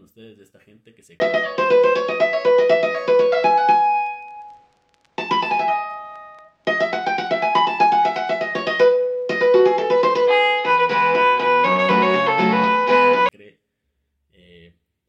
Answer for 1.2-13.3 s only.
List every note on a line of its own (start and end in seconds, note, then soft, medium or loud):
1.21 1.33 E5 loud
1.33 1.45 D#5 loud
1.45 1.57 C#5 medium
1.58 1.70 C5 loud
1.70 1.83 B4 medium
1.83 1.95 C5 medium
1.95 2.08 C#5 loud
2.08 2.20 D#5 medium
2.20 2.33 E5 loud
2.33 2.44 C#5 loud
2.45 2.58 B4 medium
2.58 2.69 D#5 loud
2.69 2.82 E5 loud
2.83 2.94 D#5 loud
2.94 3.07 C#5 medium
3.07 3.19 B4 medium
3.19 3.32 C#5 medium
3.32 3.43 E5 loud
3.44 3.57 G#5 medium
3.57 3.68 F#5 medium
3.68 4.40 G#5 medium
5.18 5.30 A5 medium
5.31 5.42 B5 loud
5.42 5.50 A5 medium
5.51 5.59 G#5 medium
5.59 5.68 E5 medium
5.68 6.43 D#5 medium
6.67 6.80 D#5 loud
6.80 6.92 E5 loud
6.93 7.05 F#5 loud
7.06 7.17 G5 loud
7.18 7.30 F#5 medium
7.31 7.42 E5 loud
7.42 7.55 G#5 medium
7.55 7.66 B5 loud
7.67 7.80 A5 medium
7.80 7.91 G#5 loud
7.92 8.05 F#5 medium
8.05 8.16 E5 loud
8.16 8.29 F#5 loud
8.29 8.40 E5 loud
8.41 8.54 D#5 medium
8.55 8.66 C#5 medium
8.67 8.79 D#5 loud
8.79 8.86 B4 loud
9.29 9.41 D#5 loud
9.41 9.54 B4 medium
9.54 9.65 F#4 medium
9.65 9.78 G#4 loud
9.78 9.90 A4 loud
9.90 10.03 B4 loud
10.03 10.15 C5 loud
10.15 10.23 B4 loud
10.28 10.62 G#4 medium
10.65 11.12 E2 medium
10.65 10.78 B4 medium
10.79 10.84 B4 medium
10.89 11.13 E3 loud
10.89 11.14 G#3 medium
10.89 11.14 B3 medium
10.89 11.14 E4 loud
10.89 11.13 B4 medium
11.15 11.62 B2 medium
11.15 11.38 B4 medium
11.39 11.63 E2 medium
11.39 11.65 B4 medium
11.64 12.12 F#2 medium
11.64 11.77 C#5 medium
11.78 11.90 C#5 medium
11.88 12.12 F#3 medium
11.88 12.13 A3 medium
11.88 12.13 C#4 loud
11.88 12.14 F#4 loud
11.88 12.04 B4 medium
12.02 12.28 C#5 loud
12.14 12.61 C#3 medium
12.27 12.54 A4 medium
12.38 12.62 F#3 medium
12.38 12.63 A3 medium
12.38 12.63 C#4 loud
12.38 12.63 F#4 medium
12.52 12.88 B4 medium
12.63 13.11 E2 loud
12.87 13.12 E3 medium
12.87 13.12 G#3 medium
12.87 13.12 B3 loud
12.87 13.13 E4 loud
12.87 13.12 B4 medium
13.13 13.29 F#2 medium
13.13 13.27 B4 loud
13.26 13.29 C#5 medium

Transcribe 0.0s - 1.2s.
ustedes de esta gente que se